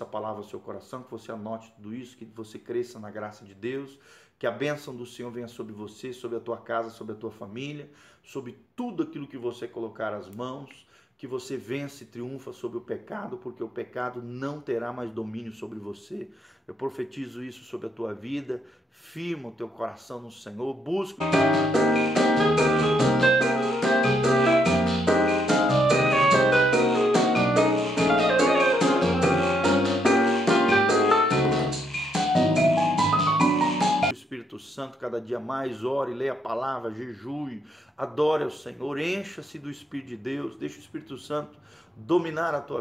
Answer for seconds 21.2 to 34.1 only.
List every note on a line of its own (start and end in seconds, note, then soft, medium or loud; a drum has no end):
21.20 21.71 D#4 medium
21.32 22.31 G#1 loud
21.32 21.62 C#4 loud
21.32 21.62 D#4 medium
21.32 21.62 E4 medium
21.32 21.62 G4 loud
21.32 cowbell medium
21.32 high conga medium
21.32 short guiro medium
21.32 claves medium
21.32 maracas medium
21.53 cowbell medium
21.53 high conga medium
21.53 short guiro medium
21.53 maracas soft
21.74 22.04 A#3 loud
21.74 22.04 C4 medium
21.74 22.04 D#4 medium
21.74 22.04 G4 loud
21.74 cowbell loud
21.74 high conga soft
21.74 long guiro medium
21.74 maracas medium
21.95 high conga soft
21.95 claves medium
21.95 maracas soft
22.15 22.45 A#3 medium
22.15 22.45 C4 medium
22.15 22.45 D#4 medium
22.15 22.45 G4 loud
22.15 cowbell medium
22.15 high conga loud
22.15 short guiro medium
22.15 maracas medium
22.36 22.95 D#2 loud
22.36 22.62 G#4 medium
22.36 short guiro medium
22.36 maracas soft
22.57 22.87 A#3 medium
22.57 22.87 C4 medium
22.57 22.87 D#4 medium
22.57 22.80 G4 medium
22.57 22.87 A#4 medium
22.57 cowbell loud
22.57 high conga soft
22.57 low conga medium
22.57 long guiro medium
22.57 claves medium
22.57 maracas medium
22.79 23.04 G#4 medium
22.79 high conga soft
22.79 low conga medium
22.79 maracas soft
22.99 23.97 C2 loud
22.99 23.28 A#3 medium
22.99 23.29 C4 medium
22.99 23.29 D#4 medium
22.99 23.29 G4 medium
22.99 23.22 A#4 medium
22.99 cowbell medium
22.99 high conga medium
22.99 short guiro medium
22.99 maracas medium
23.20 23.45 C5 loud
23.20 cowbell medium
23.20 high conga medium
23.20 short guiro medium
23.20 maracas soft
23.40 23.70 A#3 medium
23.40 23.70 C4 medium
23.40 23.70 E4 medium
23.40 23.70 G4 medium
23.40 23.58 A#4 medium
23.40 cowbell loud
23.40 high conga soft
23.40 long guiro medium
23.40 claves medium
23.40 maracas medium
23.56 23.73 G#4 medium
23.62 high conga soft
23.62 maracas soft
23.71 23.86 A#4 medium
23.82 24.12 A#3 medium
23.82 24.12 C4 medium
23.82 24.12 E4 medium
23.82 24.12 G4 medium
23.82 24.04 C5 loud
23.82 cowbell medium
23.82 high conga loud
23.82 short guiro medium
23.82 maracas medium
24.03 24.62 C2 medium
24.03 24.27 G#4 medium
24.03 high conga soft
24.03 short guiro medium
24.03 claves medium
24.03 maracas soft
24.24 24.53 A#3 medium
24.24 24.53 C4 medium
24.24 24.54 E4 medium
24.24 24.54 G4 medium
24.24 24.46 G4 medium
24.24 cowbell loud
24.24 high conga soft
24.24 long guiro medium
24.24 maracas medium
24.45 24.58 E4 medium
24.45 high conga soft
24.45 maracas soft
24.65 25.64 F2 medium
24.65 24.95 A#3 medium
24.65 24.95 C4 medium
24.65 24.95 E4 medium
24.65 24.95 G4 medium
24.65 cowbell medium
24.65 high conga medium
24.65 short guiro medium
24.65 claves medium
24.65 maracas medium
24.86 cowbell medium
24.86 short guiro medium
24.86 maracas soft
25.07 25.36 G#3 medium
25.07 25.37 C4 medium
25.07 25.37 D#4 medium
25.07 25.37 G4 loud
25.07 cowbell loud
25.07 high conga soft
25.07 long guiro medium
25.07 maracas medium
25.28 high conga soft
25.28 claves medium
25.28 maracas soft
25.48 25.78 G#3 medium
25.48 25.78 C4 medium
25.48 25.78 D#4 medium
25.48 25.78 G#4 medium
25.48 25.71 F5 medium
25.48 cowbell medium
25.48 high conga loud
25.48 short guiro medium
25.48 maracas medium
25.69 26.28 C2 loud
25.69 25.94 D5 medium
25.69 high conga soft
25.69 short guiro medium
25.69 maracas soft
25.90 26.20 G#3 medium
25.90 26.20 C4 medium
25.90 26.20 D#4 medium
25.90 26.20 G4 medium
25.90 26.14 D#5 loud
25.90 cowbell loud
25.90 high conga soft
25.90 low conga medium
25.90 long guiro medium
25.90 claves medium
25.90 maracas medium
26.11 26.36 C#5 loud
26.11 high conga soft
26.11 low conga medium
26.11 maracas soft
26.31 27.30 C2 medium
26.31 26.62 G#3 medium
26.31 26.62 C4 medium
26.31 26.62 D#4 medium
26.31 26.62 G4 medium
26.31 26.52 C5 medium
26.31 cowbell medium
26.31 high conga medium
26.31 short guiro medium
26.31 maracas medium
26.52 26.76 B4 medium
26.52 cowbell medium
26.52 short guiro medium
26.52 maracas soft
26.72 27.02 A#3 medium
26.72 27.02 C4 medium
26.72 27.03 D#4 medium
26.72 27.03 F#4 medium
26.72 26.97 A#4 medium
26.72 cowbell loud
26.72 high conga soft
26.72 long guiro medium
26.72 claves medium
26.72 maracas medium
26.94 27.17 G#4 medium
26.94 high conga soft
26.94 maracas soft
27.14 27.44 A#3 medium
27.14 27.44 C4 medium
27.14 27.44 D#4 medium
27.14 27.44 F#4 medium
27.14 27.37 F#4 medium
27.14 cowbell medium
27.14 high conga loud
27.14 short guiro medium
27.14 maracas medium
27.35 27.94 B1 loud
27.35 27.57 D4 medium
27.35 short guiro medium
27.35 claves medium
27.35 maracas soft
27.55 27.85 A3 medium
27.55 27.85 C#4 medium
27.55 27.85 D#4 medium
27.55 27.70 D#4 loud
27.55 27.86 G#4 medium
27.55 cowbell loud
27.55 high conga soft
27.55 long guiro medium
27.55 maracas medium
27.77 high conga soft
27.77 maracas soft
27.97 28.96 A#1 loud
27.97 28.27 A3 medium
27.97 28.27 C#4 medium
27.97 28.27 D#4 medium
27.97 28.27 G#4 medium
27.97 cowbell medium
27.97 high conga medium
27.97 short guiro medium
27.97 claves medium
27.97 maracas medium
28.10 28.21 F5 medium
28.18 28.31 D#5 loud
28.18 cowbell medium
28.18 short guiro medium
28.18 maracas soft
28.30 28.42 C5 medium
28.39 28.69 C4 medium
28.39 28.69 C#4 medium
28.39 28.69 F4 medium
28.39 28.69 G#4 medium
28.39 28.49 C#5 medium
28.39 cowbell loud
28.39 high conga soft
28.39 long guiro medium
28.39 maracas medium
28.47 28.57 D#5 loud
28.55 28.63 C#5 medium
28.60 28.74 C5 loud
28.60 high conga soft
28.60 claves medium
28.60 maracas soft
28.73 28.84 A#4 medium
28.81 29.10 C4 medium
28.81 29.11 C#4 medium
28.81 29.11 F4 medium
28.81 29.11 G#4 medium
28.81 28.90 G#4 medium
28.81 cowbell medium
28.81 high conga loud
28.81 short guiro medium
28.81 maracas medium
28.89 28.98 F4 medium
28.96 29.04 C#4 medium
29.01 29.60 F2 medium
29.01 29.15 A#3 medium
29.01 high conga soft
29.01 short guiro medium
29.01 maracas soft
29.14 29.26 C4 medium
29.22 29.52 C4 medium
29.22 29.52 C#4 medium
29.22 30.07 C#4 medium
29.22 29.52 F4 medium
29.22 29.52 G4 medium
29.22 cowbell loud
29.22 high conga soft
29.22 low conga medium
29.22 long guiro medium
29.22 claves medium
29.22 maracas medium
29.43 high conga soft
29.43 maracas soft
29.63 30.63 G2 loud
29.63 29.93 C4 medium
29.63 29.93 C#4 medium
29.63 29.93 F4 medium
29.63 29.94 A#4 medium
29.63 cowbell medium
29.63 high conga medium
29.63 short guiro medium
29.63 maracas medium
29.85 cowbell medium
29.85 short guiro medium
29.85 maracas soft
30.05 30.35 A#3 loud
30.05 30.35 C#4 medium
30.05 30.35 F4 medium
30.05 30.35 G4 loud
30.05 cowbell loud
30.05 high conga soft
30.05 long guiro medium
30.05 claves medium
30.05 maracas medium
30.27 high conga soft
30.27 maracas soft
30.47 30.77 A#3 medium
30.47 30.77 C#4 medium
30.47 30.77 F4 medium
30.47 30.68 F4 medium
30.47 30.77 G4 medium
30.47 cowbell medium
30.47 high conga loud
30.47 short guiro medium
30.47 maracas medium
30.68 31.27 G#2 loud
30.68 30.93 G4 medium
30.68 short guiro medium
30.68 claves medium
30.68 maracas soft
30.88 31.18 A3 medium
30.88 31.18 C4 medium
30.88 31.18 D#4 medium
30.88 31.18 F#4 medium
30.88 31.10 G#4 medium
30.88 cowbell loud
30.88 high conga soft
30.88 long guiro medium
30.88 maracas medium
31.10 31.23 A4 loud
31.10 high conga soft
31.10 maracas soft
31.30 32.29 C#2 medium
31.30 31.60 A3 medium
31.30 31.60 C4 medium
31.30 31.60 D#4 medium
31.30 31.60 F#4 loud
31.30 cowbell medium
31.30 high bongo medium
31.30 high conga loud
31.30 short guiro medium
31.30 claves medium
31.30 maracas medium
31.45 high bongo loud
31.51 cowbell medium
31.51 low conga medium
31.51 short guiro medium
31.51 maracas soft
31.59 low bongo medium
31.72 high conga soft
31.72 long guiro medium
31.72 maracas medium
31.94 high conga soft
31.94 claves medium
31.94 maracas soft
32.14 32.35 F#5 medium
32.14 high conga medium
32.14 short guiro medium
32.14 maracas medium
32.35 32.94 G#1 medium
32.35 32.94 E3 medium
32.35 32.94 F#3 medium
32.35 32.94 B3 medium
32.35 32.95 D#4 medium
32.35 32.55 D#5 medium
32.35 short guiro medium
32.35 maracas soft
32.56 32.77 E5 medium
32.56 high conga soft
32.56 low conga medium
32.56 long guiro medium
32.56 claves medium
32.56 maracas medium
32.77 32.97 G#5 medium
32.77 high conga soft
32.77 maracas soft
32.98 33.96 G#1 medium
32.98 33.12 B5 medium
32.98 high conga medium
32.98 short guiro medium
32.98 maracas medium
33.13 33.26 D#6 loud
33.19 high conga medium
33.19 short guiro medium
33.19 maracas soft
33.27 33.40 C#6 medium
33.39 34.11 F#3 medium
33.39 34.11 B3 medium
33.39 34.11 D4 medium
33.39 33.60 B5 medium
33.39 high conga soft
33.39 long guiro medium
33.39 claves medium
33.39 maracas medium
33.60 33.81 A#5 medium
33.60 high conga soft
33.60 maracas soft
33.81 34.02 G#5 medium
33.81 high conga loud
33.81 short guiro medium
33.81 maracas medium
34.00 34.11 G1 medium
34.00 34.11 F5 medium
34.00 high conga soft
34.00 short guiro medium
34.00 claves medium
34.00 maracas soft